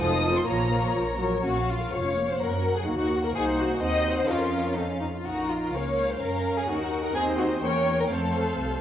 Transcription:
0.00 double bass section F1, viola section F3 F4, cello section D#4, violin section A4 C5 D#6
0.22 viola section F3 F4, violin section A4 C5
0.34 cello section C4, violin section C6
0.45 double bass section A#1, viola section F3 F4, cello section A#3, violin section A#4 C#5 A#5
0.70 viola section F3 F4, violin section A#4 C#5
0.94 double bass section A#1, viola section F3
1.19 viola section F#3, violin section A#4 C#5
1.44 double bass section A#1, viola section A#3 C#4, violin section F#4 F5
1.56 viola section C#4
1.68 viola section F4, violin section F4
1.79 viola section A#4
1.92 double bass section F1, cello section F3, viola section F4, violin section C#5
2.03 viola section C#4
2.14 viola section A#3
2.26 viola section C#4
2.30 violin section C5
2.38 double bass section F#2, cello section F#3, viola section A#3, violin section A#4 F#5
2.50 viola section C#4
2.61 viola section F#4
2.74 violin section G#4, viola section A#4
2.84 double bass section D#2, viola section A#3 D#4, cello section A#3
2.89 violin section F#4
2.98 viola section D#4
3.09 viola section F#4
3.22 viola section A#4, violin section A#4
3.34 double bass section C2, viola section D#4 C5, violin section G#4 F#5
3.59 violin section F#4
3.80 double bass section D#2, cello section C4, viola section D#4 C5, violin section D#5 F#5
4.18 violin section C5
4.28 double bass section F2, viola section C#4 A#4, cello section C#4, violin section F4 F5
4.76 viola section C4 A4, violin section D#4 F5
4.90 violin section C#4
5.01 violin section D#4
5.15 violin section F4
5.24 double bass section A#1, viola section D#4 A#4, violin section F#4 A#5
5.51 violin section F4
5.73 double bass section C#2, cello section A#3, viola section C#4, violin section C#5 F5
6.11 violin section C5
6.20 double bass section F#2, cello section C#4, viola section C#4 A#4, violin section A#4
6.57 violin section G#4
6.67 double bass section D#2, cello section D#4, viola section D#4 A#4, violin section F#4 F#5
7.04 violin section A#4
7.15 double bass section D#2, cello section C4, viola section D#4 C5, violin section G#4 D#5
7.38 violin section F#4
7.62 double bass section E2, cello section A#3, viola section C#4 A#4, violin section C#5 G5
8.00 violin section A#4
8.10 double bass section F2, cello section A3, viola section C4 C5, violin section A4 F5
8.60 double bass section C2

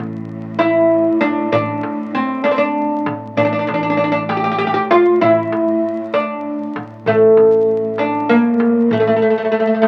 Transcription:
Already playing: upright bass A1, cello section A2
0.29 darbuka ka
0.59 oud E4, darbuka tek
1.21 oud D4, darbuka tek
1.52 upright bass A1, oud D4, darbuka dum
1.83 darbuka tek
2.15 oud C4, darbuka ka
2.44 oud D4, darbuka tek
2.51 oud C4
2.58 oud D4
3.06 upright bass A2, darbuka tek
3.36 upright bass A1, cello section A2, oud D4, darbuka dum
3.45 oud D4
3.53 oud D4
3.59 oud D4
3.67 upright bass A1, oud D4, darbuka tek
3.74 oud D4
3.83 oud D4
3.90 oud D4
3.97 oud D4
4.04 oud D4
4.12 oud D4
4.29 oud G4, darbuka tek
4.37 oud G4
4.44 oud G4
4.52 oud G4
4.59 oud G4
4.67 oud G4
4.74 oud G4
4.91 oud F4, darbuka tek
5.21 upright bass A1, oud E4, darbuka dum
5.53 darbuka tek
5.84 darbuka ka
6.14 oud D4, darbuka tek
6.76 upright bass A2, darbuka tek
7.06 upright bass A1, cello section A2, oud A3, darbuka dum
7.37 upright bass A1, darbuka tek
7.68 darbuka ka
7.98 oud D4, darbuka tek
8.29 oud A#3
8.60 darbuka tek
8.91 upright bass A1, oud A3, darbuka dum
9.00 oud A3
9.07 oud A3
9.16 oud A3
9.22 oud A3
9.30 oud A3
9.38 oud A3
9.45 oud A3
9.52 oud A3
9.60 oud A3
9.67 oud A3
9.74 oud A3
9.82 oud A3, darbuka tek

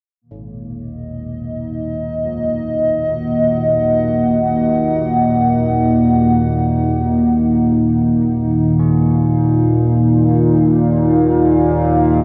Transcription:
0.22 synth drone D#2 A#2, analog synth pad A#3
0.31 church bells G#2
0.76 analog synth pad D#5
1.39 analog synth pad D#4
2.25 church bells F3
2.86 analog synth pad F#5
3.76 church bells D#3
8.66 analog synth pad F5
8.79 church bells G#4
8.84 analog synth pad F4

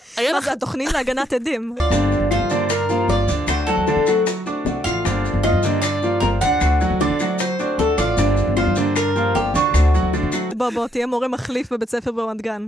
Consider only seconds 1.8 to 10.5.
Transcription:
Already playing: nylon-string guitar A3 C4 F#4, cuban tres D5
1.90 upright bass G1, nylon-string guitar D3 F3 A#3 D4 G4, grand piano D3 D4 D5, high bongo, maracas
2.11 high bongo, maracas
2.20 upright bass G1
2.31 grand piano F3 F4 F5, cuban tres C5, high bongo, claves, maracas
2.39 upright bass G2
2.50 grand piano D3 D4 D5, nylon-string guitar F3 A#3 D4 G4, maracas
2.69 cuban tres A#4, muted nylon-string guitar stroke, high bongo, claves, maracas
2.89 grand piano F3 F4 F5, nylon-string guitar F3 A#3 D4 G4, high bongo, maracas
3.08 upright bass G1, nylon-string guitar F3 A#3 D4 G4, cuban tres D5, high bongo, low bongo, maracas
3.27 upright bass D2, grand piano D3 D4 D5, high bongo, maracas
3.47 upright bass D2, nylon-string guitar D3 A3 C4 F#4, cuban tres C5, high bongo, claves, maracas
3.67 grand piano F#3 F#4 F#5, cuban tres A4, high bongo, maracas
3.77 upright bass D2
3.87 grand piano D3 D4 D5, high bongo, maracas
3.96 upright bass D3
4.06 grand piano F#3 F#4 F#5, nylon-string guitar A3 C4 F#4, claves, maracas
4.27 muted nylon-string guitar stroke, high bongo, maracas
4.46 nylon-string guitar A3 C4 F#4, grand piano D4 D5 D6, high bongo, maracas
4.65 upright bass C2, nylon-string guitar D3 A3 C4 F#4, high bongo, low bongo, maracas
4.84 upright bass A1, grand piano F3 F4 F5, cuban tres F5, high bongo, claves, maracas
5.04 upright bass G1, nylon-string guitar D3 F3 A#3 D4 G4, grand piano D3 D4 D5, high bongo, maracas
5.24 high bongo, maracas
5.34 upright bass G1
5.43 grand piano F3 F4 F5, cuban tres D#5, high bongo, claves, maracas
5.53 upright bass G2
5.63 grand piano D3 D4 D5, nylon-string guitar F3 A#3 D4 G4, maracas
5.82 cuban tres D5, high bongo, claves, maracas
6.02 grand piano F3 F4 F5, nylon-string guitar F3 A#3 D4 G4, high bongo, maracas
6.20 upright bass G1, nylon-string guitar F3 A#3 D4 G4, cuban tres A#4, high bongo, low bongo, maracas
6.41 upright bass D2, grand piano D3 D4 D5, cuban tres F#5, high bongo, maracas
6.61 upright bass D2, nylon-string guitar D3 A3 C4 F#4, high bongo, claves, maracas
6.81 grand piano F#3 F#4 F#5, high bongo, maracas
6.90 upright bass D2
7.00 grand piano D3 D4 D5, cuban tres D5, high bongo, maracas
7.10 upright bass D3
7.19 grand piano F#3 F#4 F#5, nylon-string guitar A3 C4 F#4, claves, maracas
7.39 cuban tres C5, muted nylon-string guitar stroke, high bongo, maracas
7.59 nylon-string guitar A3 C4 F#4, grand piano D4 D5 D6, high bongo, maracas
7.78 upright bass D2, nylon-string guitar D3 A3 C4 F#4, cuban tres A4, high bongo, low bongo, maracas
7.98 upright bass A1, grand piano F3 F4 F5, cuban tres D5, high bongo, claves, maracas
8.17 upright bass G1, nylon-string guitar D3 F3 A#3 D4 G4, grand piano D3 D4 D5, high bongo, maracas
8.37 high bongo, maracas
8.47 upright bass G1
8.56 grand piano F3 F4 F5, cuban tres C5, high bongo, claves, maracas
8.66 upright bass G2
8.76 grand piano D3 D4 D5, nylon-string guitar F3 A#3 D4 G4, maracas
8.96 cuban tres A#4, muted nylon-string guitar stroke, high bongo, claves, maracas
9.15 grand piano F3 F4 F5, nylon-string guitar F3 A#3 D4 G4, high bongo, maracas
9.35 upright bass G1, nylon-string guitar F3 A#3 D4 G4, cuban tres G4, high bongo, low bongo, maracas
9.54 upright bass D2, grand piano D3 D4 D5, cuban tres F#4, high bongo, maracas
9.74 upright bass D2, nylon-string guitar D3 A3 C4 F#4, high bongo, claves, maracas
9.94 grand piano F#3 F#4 F#5, high bongo, maracas
10.03 upright bass D2
10.13 grand piano D3 D4 D5, high bongo, maracas
10.23 upright bass D3
10.32 grand piano F#3 F#4 F#5, nylon-string guitar A3 C4 F#4, claves, maracas

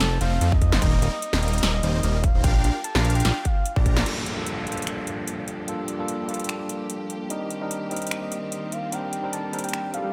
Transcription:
Already playing: soft synth lead A5
0.00 analog synth bass F1, supersaw synth F3 A3 C4 D#4 A4, snare, closed hi-hat
0.21 analog synth bass F1, supersaw synth F3 A3 C4 D#4 C5, soft synth lead F5, closed hi-hat
0.41 analog synth bass F2, supersaw synth F3 A3 C4 D#4 A4, closed hi-hat
0.52 soft synth lead D#5, kick
0.61 kick, closed hi-hat
0.72 analog synth bass F1, supersaw synth F3 A3 C4 D#4 C5, snare
0.82 analog synth bass D#1, supersaw synth G3 A#3 C4 D#4 A#4, soft synth lead D#5, kick, closed hi-hat, crash
1.02 analog synth bass D#1, supersaw synth G3 A#3 C4 D#4 A#4, closed hi-hat
1.13 soft synth lead D#5
1.22 closed hi-hat
1.33 analog synth bass D#1, supersaw synth G3 A#3 C4 D#4 A#4, snare
1.43 soft synth lead D#5, closed hi-hat
1.48 closed hi-hat
1.53 closed hi-hat
1.58 closed hi-hat
1.63 analog synth bass D#1, supersaw synth G3 A#3 C4 D#4 A#4, snare, closed hi-hat
1.74 soft synth lead D#5
1.83 analog synth bass D#1, supersaw synth G3 A#3 C4 D#4 C5, closed hi-hat
1.94 soft synth lead D#5
2.03 analog synth bass D#1, supersaw synth G3 A#3 C4 D#4 A#4, closed hi-hat
2.24 soft synth lead F5, kick, closed hi-hat
2.34 analog synth bass D#1, supersaw synth G3 A#3 C4 D#4 C5
2.44 analog synth bass A#1, supersaw synth D4 F4 G4 A#4 F5, soft synth lead G5, kick, closed hi-hat, crash
2.64 analog synth bass A#1, supersaw synth D4 F4 G4 A#4 F5, closed hi-hat
2.84 soft synth lead A5, closed hi-hat
2.95 analog synth bass A#1, supersaw synth D4 F4 G4 A#4 F5, snare
3.05 closed hi-hat
3.10 closed hi-hat
3.15 soft synth lead G5, closed hi-hat
3.20 closed hi-hat
3.25 analog synth bass A#1, supersaw synth D4 F4 G4 A#4 F5, snare, closed hi-hat
3.45 soft synth lead F5, kick, closed hi-hat
3.66 closed hi-hat
3.76 analog synth bass A#1, supersaw synth D4 F4 G4 A#4 A#5, soft synth lead D5, kick
3.86 kick, closed hi-hat
3.97 snare
4.05 string section F3 A#3 D4 G4, tine electric piano G3 A#3 D4 F4 A4, closed hi-hat, crash, downlifter
4.26 closed hi-hat
4.36 tine electric piano G3 A#3 D4 F4 A4
4.47 closed hi-hat
4.65 tine electric piano G3 A#3 D4 F4 A4, closed hi-hat
4.72 closed hi-hat
4.77 closed hi-hat
4.82 closed hi-hat
4.87 finger snap, closed hi-hat
5.07 closed hi-hat
5.28 closed hi-hat
5.48 closed hi-hat
5.67 tine electric piano G3 A#3 D4 F4 A4, closed hi-hat
5.88 closed hi-hat
5.98 tine electric piano G3 A#3 D4 F4 A4
6.08 closed hi-hat
6.27 tine electric piano G3 A#3 D4 F4, closed hi-hat
6.31 tine electric piano A4, closed hi-hat
6.40 closed hi-hat
6.44 closed hi-hat
6.49 finger snap, closed hi-hat
6.69 closed hi-hat
6.90 closed hi-hat
7.10 closed hi-hat
7.29 string section D#3 C4, tine electric piano G3 C4 D4 D#4 A#4, soft synth lead D#5, closed hi-hat
7.50 closed hi-hat
7.61 tine electric piano G3 C4 D4 D#4 A#4, soft synth lead D#5
7.71 closed hi-hat
7.89 tine electric piano G3 A#3 C4 D#4, soft synth lead D#5, closed hi-hat
7.93 tine electric piano A#4, closed hi-hat
8.02 closed hi-hat
8.07 closed hi-hat
8.11 finger snap, closed hi-hat
8.22 soft synth lead D#5
8.32 closed hi-hat
8.42 soft synth lead D#5
8.52 closed hi-hat
8.72 soft synth lead F5, closed hi-hat
8.92 tine electric piano G3 C4 D4 D#4 A#4, soft synth lead G5, closed hi-hat
9.13 closed hi-hat
9.23 tine electric piano G3 C4 D4 D#4 A#4
9.33 soft synth lead A5, closed hi-hat
9.52 tine electric piano G3 C4 D4 D#4 A#4, closed hi-hat
9.59 closed hi-hat
9.64 soft synth lead G5, closed hi-hat
9.69 closed hi-hat
9.73 finger snap, closed hi-hat, swell
9.92 tine electric piano G3 C4 D4 D#4 A4, soft synth lead F5, closed hi-hat

